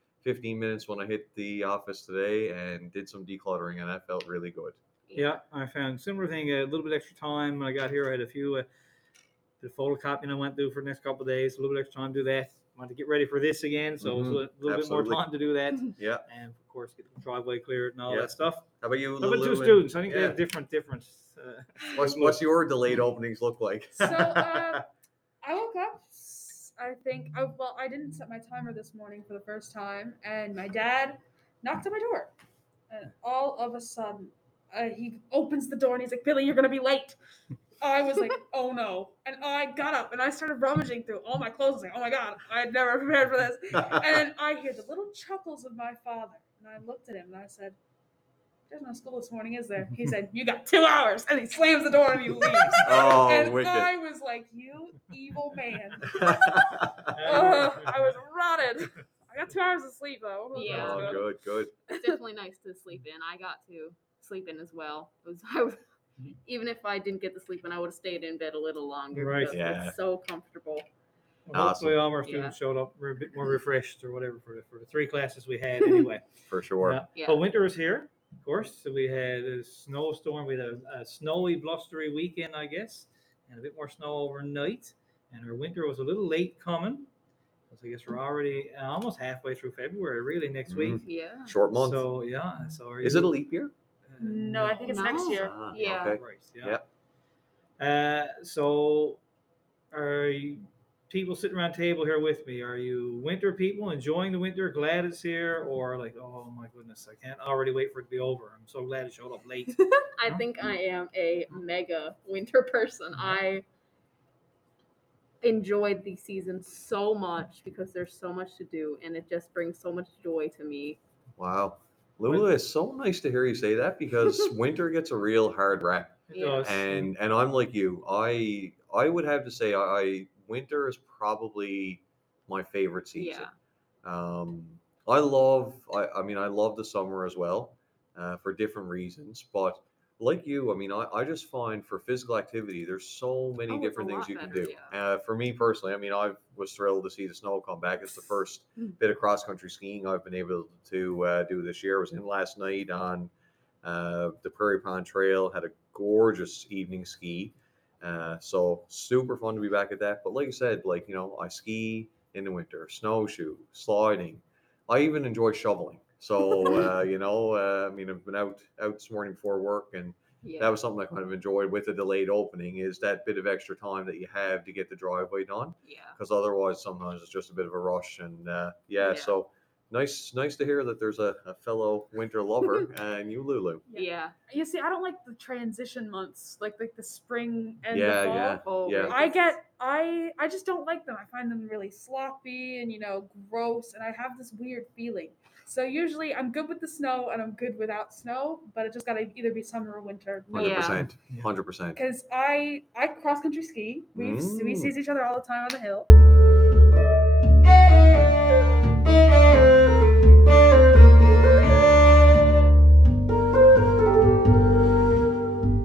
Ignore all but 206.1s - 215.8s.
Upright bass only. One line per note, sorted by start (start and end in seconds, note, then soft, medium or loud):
206.10 206.69 D2 loud
206.72 207.38 D2 medium
207.43 208.09 D2 medium
208.14 208.79 D2 medium
208.83 209.49 D2 loud
209.53 210.19 D2 medium
210.23 210.89 D2 loud
210.93 211.60 D2 loud
211.65 212.30 D2 loud
212.34 213.00 D2 loud
213.05 213.71 G1 medium
213.75 214.19 G1 medium
214.22 214.33 G1 medium
214.45 215.11 G1 loud
215.17 215.60 G1 medium
215.63 215.74 G1 medium